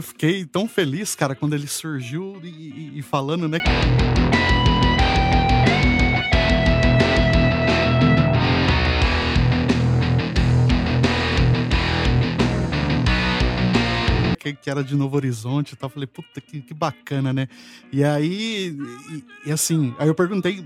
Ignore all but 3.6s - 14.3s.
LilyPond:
<<
  \new Staff \with { instrumentName = "Lead electric guitar" } { \time 4/4 \key b \phrygian \tempo 4 = 89 r4 b''4 g''8 g''8 fis''8. fis''16 | e''2. r4 | r1 | r1 | }
  \new Staff \with { instrumentName = "Distorted electric guitar" } { \clef bass \time 4/4 \key b \phrygian <e, b,>16 <e, b,>16 <e, b,>16 <e, b,>16 <f, c>16 <e, b,>16 <e, b,>16 <e, b,>16 <e, b,>16 <e, b,>16 <e, b,>16 <e, b,>16 <g, d>16 <e, b,>16 <e, b,>16 r16 | <e, b,>16 <e, b,>16 <e, b,>16 <e, b,>16 <f, c>16 <e, b,>16 <e, b,>16 <e, b,>16 <e, b,>16 <e, b,>16 <e, b,>16 <e, b,>16 <f, c f>8 <b, fis b>8 | <e, b, e>8 <e, b,>16 <e, b,>16 <e, b,>8 <e, b,>16 <e, b,>16 <e, b,>8 <e, b,>16 <e, b,>16 <e, b, e>8 <e, b,>16 <e, b,>16 | <e, b, e>8 <e, b,>16 <e, b,>16 <e, b,>8 <e, b,>16 <e, b,>16 <b, fis b>8 <b, fis>16 <b, fis>16 <ais, eis ais>8 <ais, eis>16 <ais, eis>16 | }
  \new Staff \with { instrumentName = "Distorted electric guitar" } { \clef bass \time 4/4 \key b \phrygian <e, b,>16 <e, b,>16 <e, b,>16 <e, b,>16 <f, c>16 <e, b,>16 <e, b,>16 <e, b,>16 <e, b,>16 <e, b,>16 <e, b,>16 <e, b,>16 <g, d>16 <e, b,>16 <e, b,>16 r16 | <e, b,>16 <e, b,>16 <e, b,>16 <e, b,>16 <f, c>16 <e, b,>16 <e, b,>16 <e, b,>16 <e, b,>16 <e, b,>16 <e, b,>16 <e, b,>16 <f, c f>8 <b, fis b>8 | <e, b, e>8 <e, b,>16 <e, b,>16 <e, b,>8 <e, b,>16 <e, b,>16 <e, b,>8 <e, b,>16 <e, b,>16 <e, b, e>8 <e, b,>16 <e, b,>16 | <e, b, e>8 <e, b,>16 <e, b,>16 <e, b,>8 <e, b,>16 <e, b,>16 <b, fis b>8 <b, fis>16 <b, fis>16 <ais, eis ais>8 <ais, eis>16 <ais, eis>16 | }
  \new Staff \with { instrumentName = "Distorted electric guitar" } { \clef bass \time 4/4 \key b \phrygian <e, b,>16 <e, b,>16 <e, b,>16 <e, b,>16 <f, c>16 <e, b,>16 <e, b,>16 <e, b,>16 <e, b,>16 <e, b,>16 <e, b,>16 <e, b,>16 <g, d>16 <e, b,>16 <e, b,>16 r16 | <e, b,>16 <e, b,>16 <e, b,>16 <e, b,>16 <f, c>16 <e, b,>16 <e, b,>16 <e, b,>16 <e, b,>16 <e, b,>16 <e, b,>16 <e, b,>16 <f, c f>8 <b, fis b>8 | r1 | r1 | }
  \new Staff \with { instrumentName = "Picked electric bass" } { \clef bass \time 4/4 \key b \phrygian e,,16 e,,16 e,,16 e,,16 f,,16 e,,16 e,,16 e,,16 e,,16 e,,16 e,,16 e,,16 g,,16 e,,16 e,,16 r16 | e,,16 e,,16 e,,16 e,,16 f,,16 e,,16 e,,16 e,,16 e,,16 e,,16 e,,16 e,,16 f,,8 b,,8 | e,,8 e,,8 e,,4 e,,8 e,,8 e,,4 | e,,4 b,,8 d,8 b,,8 b,,8 ais,,8 eis,,8 | }
  \new DrumStaff \with { instrumentName = "Drums" } \drummode { \time 4/4 <cymc bd>16 bd16 bd16 bd16 <cymc sn>16 bd16 bd16 bd16 <cymc bd>16 bd16 bd16 bd16 <cymc sn>16 bd16 bd8 | <cymc bd>16 bd16 bd16 bd16 <cymc sn>16 bd16 bd8 sn8 tommh16 tommh16 toml8 tomfh16 tomfh16 | <hho bd>8 bd8 <hho sn>4 <hho bd>8 bd8 <hho sn>8 bd8 | <hho bd>8 bd8 <hho sn>4 <hho bd>8 bd8 <hho sn>8 bd8 | }
>>